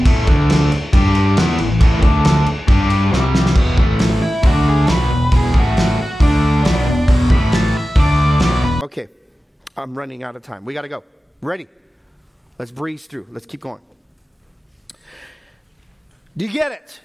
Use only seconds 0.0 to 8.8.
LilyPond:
<<
  \new Staff \with { instrumentName = "Lead electric guitar" } { \time 4/4 \key d \lydian \tempo 4 = 136 r1 | r1 | r4. e'8 fis'8 gis'8 b'4 | gis'8 fis'8 fis'8 fis'8 d'2 |
r8 b''8 a''8 e''8 d''4. b'8 | }
  \new Staff \with { instrumentName = "Distorted electric guitar" } { \clef bass \time 4/4 \key d \lydian <a, e a>8 <d a d'>4 r8 <g d' g'>4 <e b e'>8 <a, e>8 | <a, e a>8 <d a d'>4 r8 <g d' g'>4 <c g c'>4 | <e, b, e>8 <a, e a>4 r8 <d a d'>4 <b, fis b>8 <e, b,>8 | <e, b, e>8 <a, e a>4 r8 <d a d'>4 <b, fis b>8 <e, b,>8 |
<e, b, e>8 <a, e a>4 r8 <d a d'>4 <b, fis b>8 <e, b,>8 | }
  \new Staff \with { instrumentName = "Picked electric bass" } { \clef bass \time 4/4 \key d \lydian a,,8 d,4 r8 g,4 e,8 a,,8 | a,,8 d,4 r8 g,4 c,4 | e,,8 a,,4 r8 d,4 b,,8 e,,8 | e,,8 a,,4 r8 d,4 b,,8 e,,8 |
e,,8 a,,4 r8 d,4 b,,8 e,,8 | }
  \new DrumStaff \with { instrumentName = "Drums" } \drummode { \time 4/4 <cymc bd>8 <cymc bd>8 <cymc sn>8 cymc8 <cymc bd>8 cymc8 <cymc sn>8 cymc8 | <cymc bd>8 <cymc bd>8 <cymc sn>8 cymc8 <cymc bd>8 cymc8 sn8 sn16 sn16 | <cymc bd>8 bd8 <hho sn>4 <hho bd>4 <hho sn>4 | <hho bd>8 bd8 <hho sn>4 <hho bd>4 <hho sn>4 |
<hho bd>8 bd8 <hho sn>4 <hho bd>4 <hho sn>4 | }
>>